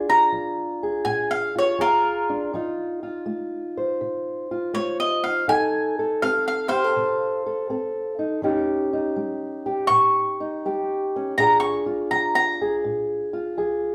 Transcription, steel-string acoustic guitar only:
0.00 0.27 A#2 medium
0.00 2.28 D4 medium
0.00 0.82 G#4 medium
0.10 1.55 F4 medium
0.32 1.01 F3 medium
0.83 1.78 G#4 medium
1.05 1.74 A#2 medium
1.56 2.55 F4 medium
1.78 2.48 F3 medium
1.78 2.50 G#4 medium
2.29 2.51 D4 medium
2.54 3.22 F3 medium
2.54 5.25 D#4 medium
2.54 3.02 F4 medium
3.03 4.50 F4 medium
3.26 3.95 A3 medium
3.77 4.74 C5 medium
4.01 4.70 C3 medium
4.51 5.46 F4 medium
4.73 5.43 A3 medium
4.73 5.46 C5 medium
5.25 5.49 D#4 medium
5.48 6.17 F3 medium
5.48 8.18 D#4 medium
5.48 5.98 A4 medium
5.99 6.70 A4 medium
6.23 6.91 C4 medium
6.71 6.84 G4 medium
6.84 7.45 A4 medium
6.96 7.65 C3 medium
7.46 7.69 A4 medium
7.70 8.38 C4 medium
7.70 8.40 A4 medium
8.19 8.40 D#4 medium
8.42 9.11 D#3 medium
8.42 11.13 C#4 medium
8.42 8.92 D#4 medium
8.42 9.65 G4 medium
8.93 10.39 D#4 medium
9.16 9.85 G3 medium
9.66 10.63 G4 medium
9.89 10.58 A#2 medium
10.40 11.34 D#4 medium
10.65 11.33 G3 medium
10.65 11.38 G4 medium
11.16 11.35 C#4 medium
11.38 12.06 A#2 medium
11.38 13.94 D4 medium
11.38 11.86 F4 medium
11.38 12.61 G#4 medium
11.86 13.33 F4 medium
12.12 12.79 F3 medium
12.61 13.58 G#4 medium
12.84 13.52 A#2 medium
13.33 13.94 F4 medium
13.57 13.94 F3 medium
13.57 13.94 G#4 medium

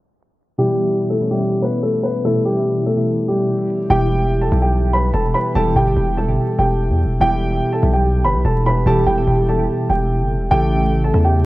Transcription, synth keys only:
0.58 1.04 B2 medium
0.58 1.04 E3 medium
0.58 1.04 G3 medium
0.58 1.05 E4 loud
1.20 1.28 B2 medium
1.20 1.28 E3 medium
1.20 1.29 G3 medium
1.20 1.29 C#4 medium
1.31 1.54 B2 medium
1.31 1.54 E3 medium
1.31 1.54 G3 medium
1.31 1.54 E4 medium
1.61 2.07 B2 medium
1.61 2.07 E3 medium
1.61 2.08 G3 medium
1.61 2.08 A3 medium
2.24 2.47 B2 medium
2.24 2.47 E3 medium
2.24 2.47 G3 medium
2.24 2.48 E4 loud
2.55 2.85 B2 medium
2.55 2.86 E3 medium
2.55 2.86 G3 medium
2.55 2.86 E4 medium
2.96 3.57 B2 medium
2.96 3.57 E3 medium
2.96 3.57 G3 medium
2.96 3.58 E4 medium
3.89 4.35 B2 loud
3.89 4.35 E3 medium
3.89 4.35 G3 loud
3.89 4.35 E4 medium
3.89 4.36 G4 loud
4.51 5.12 B2 medium
4.51 5.12 E3 medium
4.51 5.12 G3 medium
4.51 5.13 E4 medium
4.51 5.13 G4 medium
5.34 5.49 B2 medium
5.34 5.49 E3 medium
5.34 5.50 G3 medium
5.34 5.50 E4 medium
5.34 5.50 G4 medium
5.55 5.78 B2 loud
5.55 5.78 E3 medium
5.55 5.78 G3 medium
5.55 5.78 E4 medium
5.55 5.78 G4 loud
5.86 6.09 B2 medium
5.86 6.09 E3 medium
5.86 6.09 G3 medium
5.86 6.09 E4 medium
5.86 6.10 G4 medium
6.16 6.24 B2 medium
6.16 6.25 E3 medium
6.16 6.25 G3 medium
6.16 6.25 E4 medium
6.16 6.25 A4 medium
6.27 6.88 B2 medium
6.27 6.88 E3 medium
6.27 6.88 G3 medium
6.27 6.88 E4 medium
6.27 6.89 G4 medium
7.20 7.66 B2 loud
7.20 7.66 E3 medium
7.20 7.66 G3 medium
7.20 7.66 E4 medium
7.20 7.67 G4 loud
7.82 8.43 B2 medium
7.82 8.43 E3 medium
7.82 8.43 G3 medium
7.82 8.44 E4 medium
7.82 8.44 G4 medium
8.65 8.80 B2 medium
8.65 8.81 E3 medium
8.65 8.81 G3 medium
8.65 8.81 E4 medium
8.65 8.81 G4 medium
8.86 9.09 B2 loud
8.86 9.09 E3 medium
8.86 9.09 G3 medium
8.86 9.09 E4 medium
8.86 9.09 G4 loud
9.16 9.39 B2 medium
9.16 9.40 E3 medium
9.16 9.40 G3 medium
9.16 9.40 E4 medium
9.16 9.40 A4 medium
9.48 9.56 B2 medium
9.48 9.56 E3 medium
9.48 9.56 G3 medium
9.48 9.56 E4 medium
9.48 9.56 G4 medium
9.58 10.19 B2 medium
9.58 10.19 E3 medium
9.58 10.19 G3 medium
9.58 10.19 E4 medium
9.58 10.19 G4 medium
10.51 10.97 C#3 loud
10.51 10.97 E3 loud
10.51 10.97 A3 medium
10.51 10.97 E4 medium
10.51 10.98 A4 loud
11.13 11.45 C#3 medium
11.13 11.45 E3 medium
11.13 11.45 A3 medium
11.13 11.45 E4 medium
11.13 11.45 A4 medium

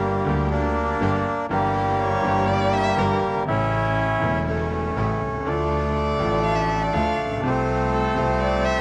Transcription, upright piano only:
0.00 0.23 G1 loud
0.00 0.23 G2 medium
0.00 0.22 D3 medium
0.00 0.22 G3 medium
0.00 0.23 A#3 medium
0.00 0.24 G4 medium
0.25 0.97 D2 medium
0.25 0.97 D3 medium
0.25 0.96 G3 medium
0.25 0.97 A#3 medium
0.29 0.98 G4 medium
1.01 1.22 G1 loud
1.01 1.22 G2 loud
1.01 1.21 D3 medium
1.01 1.22 G3 medium
1.01 1.22 A#3 medium
1.01 1.22 G4 medium
1.49 2.20 G1 medium
1.49 2.20 G2 medium
1.49 2.20 E3 medium
1.49 2.20 G3 medium
1.49 2.21 A#3 medium
1.49 2.21 G4 medium
2.22 2.94 G1 loud
2.22 2.94 G2 medium
2.22 2.93 E3 medium
2.22 2.93 G3 medium
2.22 2.95 A#3 medium
2.22 2.95 G4 medium
2.96 3.18 G1 medium
2.96 3.18 G2 medium
2.96 3.18 E3 medium
2.96 3.18 G3 medium
2.96 3.18 A#3 medium
2.96 3.18 G4 medium
3.29 3.35 F#1 medium
3.35 3.41 G1 medium
3.40 3.47 G#1 medium
3.45 4.18 A1 medium
3.45 4.18 A2 medium
3.45 4.17 C#3 medium
3.45 4.18 E3 medium
3.45 4.18 A3 medium
3.50 4.19 E4 medium
4.19 4.93 E1 medium
4.19 4.93 E2 medium
4.19 4.92 C#3 medium
4.19 4.92 E3 medium
4.19 4.93 A3 medium
4.24 4.94 E4 medium
4.96 5.17 A1 medium
4.96 5.18 A2 medium
4.96 5.17 C#3 medium
4.96 5.18 E3 medium
4.96 5.17 A3 medium
4.96 5.18 E4 medium
5.27 5.34 B1 soft
5.33 5.40 C2 medium
5.40 5.46 C#2 medium
5.45 6.17 D2 medium
5.45 6.15 D3 medium
5.45 6.16 F3 medium
5.45 6.17 A3 medium
5.45 6.18 F4 medium
6.17 6.90 A1 medium
6.17 6.91 A2 medium
6.17 6.89 D3 medium
6.17 6.90 F3 medium
6.17 6.91 A3 medium
6.21 6.91 F4 medium
6.93 7.15 D2 medium
6.93 7.15 D3 medium
6.93 7.15 F3 medium
6.93 7.15 A3 medium
6.93 7.15 F4 medium
7.25 7.31 A1 soft
7.31 7.38 A#1 medium
7.37 7.43 B1 medium
7.42 8.13 C2 medium
7.42 8.13 C3 medium
7.42 8.13 F3 medium
7.42 8.13 A3 medium
7.42 8.14 F4 medium
8.15 8.80 C2 medium
8.15 8.16 C3 medium
8.15 8.80 C3 loud
8.15 8.80 F3 medium
8.15 8.80 A3 medium
8.19 8.80 F4 medium

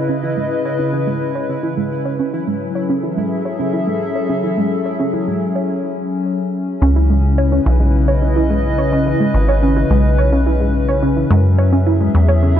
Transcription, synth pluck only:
0.09 0.16 C#4 medium
0.23 0.35 E4 medium
0.37 0.44 G#3 medium
0.65 0.78 C#5 medium
0.79 0.86 C#4 medium
0.93 1.05 E4 medium
1.07 1.14 G#3 medium
1.35 1.49 C#5 medium
1.49 1.56 C#4 medium
1.63 1.75 E4 medium
1.77 1.84 G#3 medium
2.05 2.19 C#5 medium
2.19 2.26 C#4 medium
2.33 2.45 E4 medium
2.47 2.54 G#3 medium
2.75 2.89 C#5 medium
2.89 2.96 C#4 medium
3.03 3.15 E4 medium
3.17 3.24 G#3 medium
3.45 3.59 C#5 medium
3.59 3.66 C#4 medium
3.73 3.85 E4 medium
3.87 3.94 G#3 medium
4.15 4.29 C#5 medium
4.29 4.36 C#4 medium
4.44 4.55 E4 medium
4.57 4.64 G#3 medium
4.86 4.99 C#5 medium
5.00 5.06 C#4 medium
5.14 5.25 E4 medium
5.28 5.34 G#3 medium
5.56 5.69 C#5 medium
6.82 6.89 C#4 medium
6.96 7.07 E4 medium
7.10 7.17 G#3 medium
7.38 7.51 C#5 medium
7.52 7.59 C#4 medium
7.66 7.77 E4 medium
7.80 7.87 G#3 medium
8.08 8.21 C#5 medium
8.22 8.29 C#4 medium
8.36 8.48 E4 medium
8.50 8.57 G#3 medium
8.78 8.92 C#5 medium
8.92 8.99 C#4 medium
9.07 9.18 E4 medium
9.20 9.27 G#3 medium
9.48 9.62 C#5 medium
9.62 9.69 C#4 medium
9.77 9.88 E4 medium
9.91 9.97 G#3 medium
10.18 10.32 C#5 medium
10.32 10.39 C#4 medium
10.47 10.58 E4 medium
10.60 10.67 G#3 medium
10.88 11.02 C#5 medium
11.02 11.09 C#4 medium
11.16 11.28 E4 medium
11.30 11.37 G#3 medium
11.58 11.72 C#5 medium
11.73 11.79 C#4 medium
11.87 11.98 E4 medium
12.01 12.07 G#3 medium
12.29 12.42 C#5 medium
12.43 12.49 C#4 medium

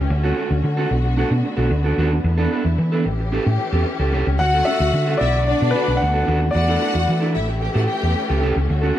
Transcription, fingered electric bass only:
0.10 0.31 D2 loud
0.51 0.61 D2 medium
0.64 0.85 D3 medium
0.91 1.23 B1 loud
1.31 1.41 B2 medium
1.58 1.68 B1 medium
1.71 1.92 D2 medium
1.98 2.19 D#2 medium
2.24 2.46 E2 loud
2.65 2.75 E2 medium
2.78 3.07 E3 medium
3.06 3.38 A1 medium
3.46 3.57 A2 medium
3.73 3.83 E2 medium
3.99 4.14 C#2 medium
4.14 4.24 C2 medium
4.27 4.37 C#2 medium
4.40 4.61 D2 loud
4.80 4.91 D2 medium
4.93 5.15 D3 medium
5.21 5.53 B1 medium
5.62 5.72 B2 medium
5.88 5.98 B1 medium
6.02 6.23 D2 loud
6.28 6.49 D#2 medium
6.55 6.76 E2 medium
6.95 7.05 E2 medium
7.09 7.38 E3 loud
7.36 7.68 A1 medium
7.75 7.86 A2 loud
8.03 8.13 E2 medium
8.30 8.43 C#2 medium
8.43 8.53 C2 medium
8.56 8.67 C#2 medium
8.70 8.91 D2 loud

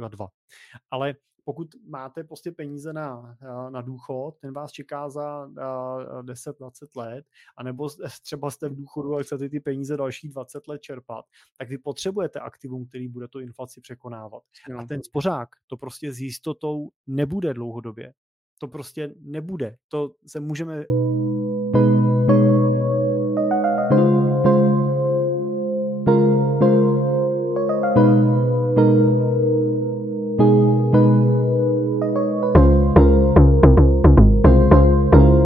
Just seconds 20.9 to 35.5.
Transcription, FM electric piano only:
20.90 21.74 B2 medium
20.90 21.74 G#3 medium
20.90 21.75 D#4 medium
20.90 21.75 B4 loud
21.74 22.18 B2 medium
21.74 22.18 G#3 medium
21.74 22.18 D#4 medium
21.74 22.18 B4 loud
22.28 23.15 B2 medium
22.28 23.15 G#3 medium
22.28 23.15 D#4 medium
22.28 23.15 C#5 loud
23.37 23.50 D#5 medium
23.51 23.63 F#5 medium
23.64 23.77 F5 medium
23.78 24.03 D#5 medium
23.90 24.34 C#3 medium
23.90 24.34 G#3 medium
23.90 23.97 D#4 medium
23.90 24.35 C5 medium
23.98 24.38 F4 medium
24.44 25.31 C#3 medium
24.44 25.31 G#3 medium
24.44 25.32 F4 medium
24.44 25.32 C5 medium
26.06 26.50 C#3 medium
26.06 26.50 G#3 medium
26.06 26.51 F4 medium
26.06 26.51 A#4 loud
26.60 27.47 C#3 medium
26.60 27.47 G#3 medium
26.60 27.48 F4 medium
26.60 27.42 C5 medium
27.56 27.68 C#5 medium
27.69 27.82 D#5 medium
27.83 28.09 F5 medium
27.95 28.61 B2 medium
27.95 28.61 G#3 medium
27.95 28.61 D#4 medium
27.95 28.62 B4 loud
28.76 29.63 B2 medium
28.76 29.64 G#3 medium
28.76 29.64 D#4 medium
28.76 29.64 A#4 medium
30.39 30.82 B2 medium
30.39 30.83 G#3 medium
30.39 30.83 D#4 medium
30.39 30.83 G#4 medium
30.93 31.80 B2 medium
30.93 31.80 G#3 medium
30.93 31.80 D#4 medium
30.93 31.80 B4 loud
32.02 32.15 D#5 medium
32.16 32.41 C#5 medium
32.43 32.68 B4 medium
32.55 32.88 C#3 medium
32.55 32.88 G#3 medium
32.55 32.88 F4 medium
32.55 32.89 C5 loud
32.96 33.82 C#3 medium
32.96 33.83 G#3 medium
32.96 33.83 F4 medium
32.96 33.83 A#4 medium
34.44 34.66 C#3 medium
34.44 34.66 G#3 medium
34.44 34.67 F4 medium
34.44 34.67 C5 loud
34.71 35.04 C#3 medium
34.71 35.04 G#3 medium
34.71 35.04 F4 medium
34.71 35.05 C5 loud
35.12 35.45 C#3 medium
35.12 35.45 G#3 medium
35.12 35.19 E4 medium
35.12 35.45 A#4 loud
35.20 35.45 F4 medium

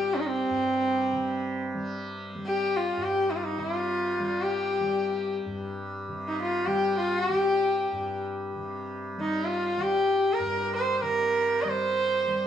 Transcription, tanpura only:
0.00 0.49 G2 soft
0.00 1.12 C3 soft
0.00 1.74 G3 soft
0.50 2.96 G2 soft
1.12 3.57 C3 medium
1.74 2.35 G3 medium
2.35 4.20 G3 soft
2.97 5.45 G2 soft
3.57 6.08 C3 soft
4.20 4.80 G3 soft
4.80 6.67 G3 soft
5.46 7.92 G2 medium
6.08 8.55 C3 medium
6.67 7.29 G3 medium
7.29 9.18 G3 soft
7.92 10.39 G2 medium
8.55 11.01 C3 soft
9.18 9.77 G3 medium
9.77 11.65 G3 medium
10.39 12.46 G2 medium
11.01 12.46 C3 medium
11.65 12.27 G3 medium
12.27 12.46 G3 medium

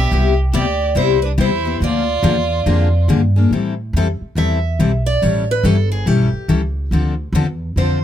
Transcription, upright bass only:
0.11 0.52 C2 medium
0.53 0.95 D2 loud
0.95 1.37 C2 medium
1.38 1.79 E2 medium
1.80 2.22 D2 medium
2.23 2.64 E2 loud
2.66 3.07 F2 medium
3.08 3.50 G2 medium
3.51 3.92 A2 medium
3.93 4.18 F2 medium
4.21 muted upright bass stroke soft
4.35 4.77 E2 medium
4.79 5.20 B1 medium
5.22 5.63 A1 medium
5.63 6.05 G1 loud
6.06 6.31 B1 medium
6.32 muted upright bass stroke soft
6.48 6.90 C#2 medium
6.91 7.32 D2 medium
7.33 7.75 E2 medium
7.76 8.04 F2 medium

